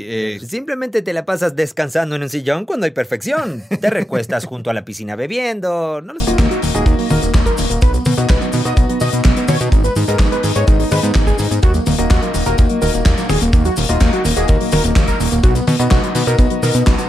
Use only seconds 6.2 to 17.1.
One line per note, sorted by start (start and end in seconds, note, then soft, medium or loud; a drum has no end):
6.27 6.36 D#1 medium
6.27 6.72 A#3 medium
6.27 6.38 A#3 medium
6.27 6.72 D#4 medium
6.27 6.37 F4 medium
6.27 6.72 F#4 medium
6.27 6.72 D#5 loud
6.27 closed hi-hat medium
6.27 cabasa medium
6.39 6.47 D#2 loud
6.39 6.50 A#3 medium
6.39 6.49 A#3 medium
6.39 kick loud
6.39 snare loud
6.39 clap loud
6.39 closed hi-hat medium
6.39 cabasa medium
6.51 6.56 F#3 medium
6.51 6.60 F#4 medium
6.51 closed hi-hat medium
6.62 6.71 D#1 medium
6.62 6.68 D#3 loud
6.62 6.72 A#3 medium
6.62 open hi-hat loud
6.62 cabasa medium
6.75 6.83 D#1 medium
6.75 7.08 A#3 medium
6.75 6.86 A#3 medium
6.75 7.08 D#4 medium
6.75 7.08 F#4 medium
6.75 6.84 G#4 loud
6.75 7.08 D#5 loud
6.75 closed hi-hat medium
6.75 cabasa soft
6.86 6.95 D#2 loud
6.86 6.96 A#3 medium
6.86 6.98 A#3 medium
6.86 kick loud
6.86 closed hi-hat medium
6.86 cabasa medium
6.99 7.03 F#3 medium
6.99 7.08 A#3 medium
6.99 open hi-hat medium
7.10 7.19 D#1 medium
7.10 7.15 D#3 loud
7.10 7.80 A#3 medium
7.10 7.80 D#4 medium
7.10 7.80 F#4 medium
7.10 7.20 A#4 medium
7.10 7.80 D#5 medium
7.10 open hi-hat loud
7.10 high tom medium
7.10 cabasa medium
7.22 7.31 D#1 loud
7.22 7.33 A#3 medium
7.22 7.32 A#3 medium
7.22 closed hi-hat medium
7.22 cabasa soft
7.34 7.43 D#2 loud
7.34 7.46 A#3 medium
7.34 7.44 A#3 medium
7.34 kick loud
7.34 snare loud
7.34 clap loud
7.34 closed hi-hat medium
7.34 cabasa medium
7.46 7.51 F#3 medium
7.46 7.56 A#4 loud
7.46 kick medium
7.46 closed hi-hat medium
7.46 cabasa soft
7.57 7.67 D#1 medium
7.57 7.63 D#3 loud
7.57 7.68 A#3 medium
7.57 open hi-hat loud
7.57 cabasa medium
7.70 7.79 D#1 medium
7.70 7.81 A#3 medium
7.70 7.79 A#3 medium
7.70 closed hi-hat medium
7.70 cabasa soft
7.82 7.99 B1 loud
7.82 7.93 B3 medium
7.82 7.91 B4 loud
7.82 kick loud
7.82 closed hi-hat medium
7.82 cabasa medium
7.94 7.99 F#3 medium
7.94 8.03 B3 medium
7.94 closed hi-hat medium
7.94 cabasa soft
8.05 8.14 B2 loud
8.05 8.10 D#3 loud
8.05 8.15 B3 medium
8.05 open hi-hat loud
8.05 high tom medium
8.05 cabasa medium
8.18 8.26 B2 medium
8.18 8.62 B3 medium
8.18 8.28 B3 medium
8.18 8.27 B3 medium
8.18 8.62 D#4 medium
8.18 8.62 F#4 medium
8.18 8.62 D#5 loud
8.18 closed hi-hat medium
8.18 cabasa soft
8.29 8.38 B1 loud
8.29 8.41 B3 medium
8.29 8.39 B4 loud
8.29 kick loud
8.29 snare loud
8.29 clap medium
8.29 closed hi-hat medium
8.29 cabasa medium
8.41 8.46 F#3 medium
8.41 8.51 B3 medium
8.41 closed hi-hat medium
8.53 8.62 B2 medium
8.53 8.58 D#3 loud
8.53 8.63 B3 medium
8.53 open hi-hat loud
8.53 cabasa medium
8.65 8.74 B2 medium
8.65 8.98 B3 medium
8.65 8.76 B3 medium
8.65 8.98 D#4 medium
8.65 8.98 F#4 medium
8.65 8.98 D#5 loud
8.65 8.75 D#5 loud
8.65 closed hi-hat medium
8.65 cabasa soft
8.77 8.86 B1 medium
8.77 8.89 B3 medium
8.77 8.87 B3 medium
8.77 kick loud
8.77 closed hi-hat medium
8.77 cabasa medium
8.89 8.94 F#3 medium
8.89 8.99 B3 medium
8.89 closed hi-hat medium
9.00 9.10 B2 medium
9.00 9.06 D#3 loud
9.00 9.71 B3 medium
9.00 9.71 D#4 medium
9.00 9.71 F#4 medium
9.00 9.71 D#5 medium
9.00 9.10 D#5 loud
9.00 open hi-hat loud
9.00 cabasa medium
9.13 9.21 B2 medium
9.13 9.24 B3 medium
9.13 9.22 B3 medium
9.13 closed hi-hat medium
9.13 cabasa medium
9.24 9.33 B1 loud
9.24 9.34 B3 medium
9.24 9.36 B3 medium
9.24 kick loud
9.24 snare loud
9.24 clap loud
9.24 closed hi-hat medium
9.24 cabasa medium
9.37 9.41 F#3 medium
9.37 9.46 B3 medium
9.37 closed hi-hat medium
9.37 cabasa soft
9.48 9.57 B2 medium
9.48 9.53 D#3 loud
9.48 9.58 C#5 loud
9.48 open hi-hat loud
9.48 high tom medium
9.48 cabasa medium
9.60 9.69 B2 loud
9.60 9.71 B3 medium
9.60 9.70 D#4 medium
9.60 closed hi-hat medium
9.60 cabasa medium
9.72 9.89 G#1 loud
9.72 9.84 B3 medium
9.72 9.82 D#4 medium
9.72 kick loud
9.72 closed hi-hat medium
9.72 cabasa medium
9.84 9.89 G#3 medium
9.84 9.94 B4 medium
9.84 closed hi-hat medium
9.84 cabasa soft
9.96 10.05 G#2 loud
9.96 10.01 D#3 loud
9.96 10.06 D#4 medium
9.96 open hi-hat loud
9.96 cabasa medium
10.08 10.17 G#2 medium
10.08 10.53 B3 medium
10.08 10.19 B3 medium
10.08 10.53 D#4 medium
10.08 10.53 G#4 medium
10.08 10.18 A#4 medium
10.08 10.53 D#5 loud
10.08 closed hi-hat medium
10.08 cabasa soft
10.19 10.28 G#1 loud
10.19 10.31 B3 medium
10.19 10.30 D#4 medium
10.19 kick loud
10.19 snare loud
10.19 clap loud
10.19 closed hi-hat medium
10.19 cabasa medium
10.32 10.37 G#3 medium
10.32 10.41 B4 medium
10.32 closed hi-hat medium
10.43 10.52 G#2 medium
10.43 10.48 D#3 loud
10.43 10.53 D#4 medium
10.43 open hi-hat loud
10.43 cabasa medium
10.55 10.64 G#2 medium
10.55 10.89 B3 medium
10.55 10.66 B3 medium
10.55 10.89 D#4 medium
10.55 10.89 G#4 medium
10.55 10.65 C#5 loud
10.55 10.89 D#5 loud
10.55 closed hi-hat medium
10.55 cabasa soft
10.68 10.85 G#1 loud
10.68 10.79 B3 medium
10.68 10.77 D#4 medium
10.68 kick loud
10.68 closed hi-hat medium
10.68 cabasa medium
10.79 10.84 G#3 medium
10.79 10.89 D#4 medium
10.79 open hi-hat medium
10.91 11.00 G#2 medium
10.91 10.96 D#3 loud
10.91 11.61 B3 medium
10.91 11.61 D#4 medium
10.91 11.61 G#4 medium
10.91 11.01 B4 loud
10.91 11.61 D#5 medium
10.91 open hi-hat loud
10.91 high tom medium
10.91 cabasa medium
11.03 11.12 G#2 loud
11.03 11.14 B3 medium
11.03 11.13 D#4 medium
11.03 closed hi-hat medium
11.03 cabasa soft
11.14 11.32 G#1 loud
11.14 11.27 B3 medium
11.14 11.25 D#4 medium
11.14 kick loud
11.14 snare loud
11.14 clap medium
11.14 closed hi-hat medium
11.14 cabasa medium
11.27 11.32 G#3 medium
11.27 11.37 G#4 loud
11.27 kick medium
11.27 closed hi-hat medium
11.27 cabasa soft
11.38 11.48 G#2 medium
11.38 11.44 D#3 loud
11.38 11.48 D#4 medium
11.38 open hi-hat loud
11.38 cabasa medium
11.51 11.59 G#2 medium
11.51 11.62 B3 medium
11.51 11.60 D#4 medium
11.51 closed hi-hat medium
11.51 cabasa soft
11.63 11.80 D#2 loud
11.63 11.74 A#3 medium
11.63 11.72 F#4 loud
11.63 kick loud
11.63 closed hi-hat medium
11.63 cabasa medium
11.74 11.79 F#3 medium
11.74 11.84 A#3 medium
11.74 closed hi-hat soft
11.74 cabasa soft
11.86 11.95 D#1 loud
11.86 11.91 D#3 loud
11.86 11.96 A#3 medium
11.86 open hi-hat loud
11.86 high tom medium
11.86 cabasa medium
11.98 12.07 D#1 medium
11.98 12.08 A#3 medium
11.98 12.09 A#3 medium
11.98 12.43 A#3 medium
11.98 12.43 D#4 medium
11.98 12.43 F#4 medium
11.98 12.43 D#5 loud
11.98 closed hi-hat medium
11.98 cabasa soft
12.10 12.19 D#2 loud
12.10 12.22 A#3 medium
12.10 12.20 F#4 loud
12.10 kick loud
12.10 snare loud
12.10 clap loud
12.10 closed hi-hat medium
12.10 cabasa medium
12.22 12.27 F#3 medium
12.22 12.32 A#3 medium
12.22 closed hi-hat medium
12.34 12.43 D#1 medium
12.34 12.39 D#3 loud
12.34 12.44 A#3 medium
12.34 open hi-hat loud
12.34 cabasa medium
12.46 12.55 D#1 medium
12.46 12.57 A#3 medium
12.46 12.79 A#3 medium
12.46 12.79 D#4 medium
12.46 12.79 F#4 medium
12.46 12.56 A#4 loud
12.46 12.79 D#5 loud
12.46 closed hi-hat medium
12.46 cabasa soft
12.58 12.67 D#2 medium
12.58 12.69 A#3 medium
12.58 12.68 A#3 medium
12.58 kick loud
12.58 closed hi-hat medium
12.58 cabasa medium
12.69 12.75 F#3 medium
12.69 12.79 A#3 medium
12.69 closed hi-hat medium
12.82 12.90 D#1 medium
12.82 12.87 D#3 loud
12.82 13.86 A#3 medium
12.82 13.86 D#4 medium
12.82 13.86 F#4 medium
12.82 12.91 A#4 loud
12.82 13.86 D#5 medium
12.82 open hi-hat loud
12.82 cabasa medium
12.93 13.02 D#1 medium
12.93 13.03 A#3 medium
12.93 13.05 A#3 medium
12.93 closed hi-hat medium
12.93 cabasa soft
13.05 13.14 D#2 medium
13.05 13.15 A#3 medium
13.05 13.17 A#3 medium
13.05 kick loud
13.05 snare loud
13.05 clap loud
13.05 closed hi-hat medium
13.05 cabasa medium
13.18 13.22 F#3 medium
13.18 13.27 A#3 medium
13.18 closed hi-hat medium
13.18 cabasa soft
13.29 13.38 D#1 medium
13.29 13.34 D#3 loud
13.29 13.39 G#4 medium
13.29 open hi-hat loud
13.29 high tom medium
13.29 cabasa medium
13.41 13.50 D#1 loud
13.41 13.51 A#3 medium
13.41 13.52 A#3 medium
13.41 closed hi-hat medium
13.41 cabasa soft
13.53 13.70 D#2 loud
13.53 13.63 A#3 medium
13.53 13.65 A#3 medium
13.53 kick loud
13.53 closed hi-hat medium
13.53 cabasa medium
13.65 13.70 F#3 medium
13.65 13.75 F#4 medium
13.65 closed hi-hat medium
13.65 cabasa soft
13.77 13.86 D#1 loud
13.77 13.82 D#3 loud
13.77 13.87 A#3 medium
13.77 open hi-hat loud
13.77 cabasa medium
13.89 13.98 D#1 medium
13.89 14.34 A#3 medium
13.89 14.00 A#3 medium
13.89 14.34 D#4 medium
13.89 13.99 F4 medium
13.89 14.34 F#4 medium
13.89 14.34 D#5 loud
13.89 closed hi-hat medium
13.89 cabasa soft
14.00 14.09 D#2 loud
14.00 14.10 A#3 medium
14.00 14.12 A#3 medium
14.00 kick loud
14.00 snare loud
14.00 clap loud
14.00 closed hi-hat medium
14.00 cabasa medium
14.13 14.18 F#3 medium
14.13 14.22 F#4 medium
14.13 closed hi-hat medium
14.25 14.33 D#1 medium
14.25 14.30 D#3 loud
14.25 14.34 A#3 medium
14.25 open hi-hat loud
14.25 cabasa medium
14.36 14.45 D#1 medium
14.36 14.47 A#3 medium
14.36 14.70 A#3 loud
14.36 14.70 D#4 medium
14.36 14.70 F#4 medium
14.36 14.46 G#4 loud
14.36 14.70 D#5 loud
14.36 closed hi-hat medium
14.36 cabasa medium
14.48 14.57 D#2 loud
14.48 14.60 A#3 medium
14.48 14.58 A#3 medium
14.48 kick loud
14.48 closed hi-hat medium
14.48 cabasa medium
14.61 14.65 F#3 medium
14.61 14.70 A#3 medium
14.61 open hi-hat medium
14.72 14.81 D#1 medium
14.72 14.77 D#3 loud
14.72 15.42 A#3 medium
14.72 15.42 D#4 medium
14.72 15.42 F#4 medium
14.72 14.82 A#4 loud
14.72 15.42 D#5 medium
14.72 open hi-hat loud
14.72 high tom medium
14.72 cabasa medium
14.84 14.93 D#1 loud
14.84 14.94 A#3 medium
14.84 14.95 A#3 medium
14.84 closed hi-hat medium
14.84 cabasa soft
14.96 15.04 D#2 medium
14.96 15.06 A#3 medium
14.96 15.08 A#3 medium
14.96 kick loud
14.96 snare loud
14.96 clap loud
14.96 closed hi-hat medium
14.96 cabasa medium
15.08 15.13 F#3 medium
15.08 15.18 A#4 medium
15.08 kick medium
15.08 closed hi-hat medium
15.08 cabasa medium
15.20 15.28 D#1 medium
15.20 15.25 D#3 loud
15.20 15.30 A#3 medium
15.20 open hi-hat loud
15.20 cabasa medium
15.32 15.40 D#1 medium
15.32 15.41 A#3 medium
15.32 15.43 A#3 medium
15.32 closed hi-hat medium
15.32 cabasa medium
15.43 15.61 B1 loud
15.43 15.55 B3 medium
15.43 15.53 F#4 loud
15.43 kick loud
15.43 closed hi-hat medium
15.43 cabasa medium
15.55 15.61 F#3 medium
15.55 15.65 B3 medium
15.55 closed hi-hat medium
15.55 cabasa medium
15.67 15.76 B2 loud
15.67 15.72 D#3 loud
15.67 15.77 B3 medium
15.67 open hi-hat loud
15.67 high tom medium
15.67 cabasa medium
15.79 15.88 B2 medium
15.79 15.89 B3 medium
15.79 16.24 B3 medium
15.79 15.90 B3 medium
15.79 16.24 D#4 medium
15.79 16.24 F#4 medium
15.79 16.24 D#5 loud
15.79 closed hi-hat medium
15.79 cabasa soft
15.91 16.00 B1 loud
15.91 16.03 B3 medium
15.91 16.01 F#4 loud
15.91 kick loud
15.91 snare loud
15.91 clap loud
15.91 closed hi-hat medium
15.91 cabasa medium
16.03 16.08 F#3 medium
16.03 16.13 B3 medium
16.03 closed hi-hat medium
16.15 16.24 B2 loud
16.15 16.20 D#3 loud
16.15 16.25 B3 medium
16.15 open hi-hat loud
16.15 cabasa medium
16.27 16.36 B2 medium
16.27 16.60 B3 medium
16.27 16.38 B3 medium
16.27 16.60 D#4 medium
16.27 16.60 F#4 medium
16.27 16.37 A#4 loud
16.27 16.60 D#5 loud
16.27 closed hi-hat medium
16.27 cabasa soft
16.39 16.47 B1 medium
16.39 16.50 B3 medium
16.39 16.49 B3 medium
16.39 kick loud
16.39 closed hi-hat medium
16.39 cabasa medium
16.50 16.56 F#3 medium
16.50 16.60 B3 medium
16.50 closed hi-hat medium
16.63 16.71 B2 medium
16.63 16.68 D#3 loud
16.63 17.09 B3 medium
16.63 17.09 D#4 medium
16.63 17.09 F#4 medium
16.63 16.72 A#4 loud
16.63 17.09 D#5 medium
16.63 open hi-hat loud
16.63 cabasa medium
16.75 16.83 B2 medium
16.75 16.85 B3 medium
16.75 16.84 B3 medium
16.75 closed hi-hat medium
16.75 cabasa soft
16.86 16.95 B1 loud
16.86 16.98 B3 medium
16.86 16.96 B3 medium
16.86 kick loud
16.86 snare loud
16.86 clap loud
16.86 closed hi-hat medium
16.86 cabasa medium
16.98 17.03 F#3 medium
16.98 17.08 B3 medium
16.98 closed hi-hat medium
16.98 cabasa soft